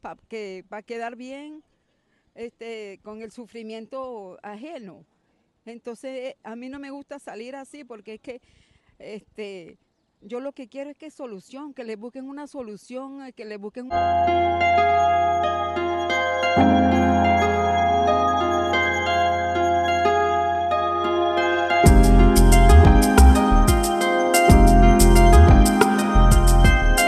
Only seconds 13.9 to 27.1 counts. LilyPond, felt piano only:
\new Staff \with { instrumentName = "Felt piano" } { \time 4/4 \key f \minor \tempo 4 = 91 <f, aes c' ees' g''>1 | <f, aes c' ees' g''>1~ | <f, aes c' ees' g''>1 | <aes c' ees' g'>4. <aes c' ees' g''>2~ <aes c' ees' g''>8 |
<aes c' ees' g'>4. <aes c' ees' g''>2~ <aes c' ees' g''>8 | }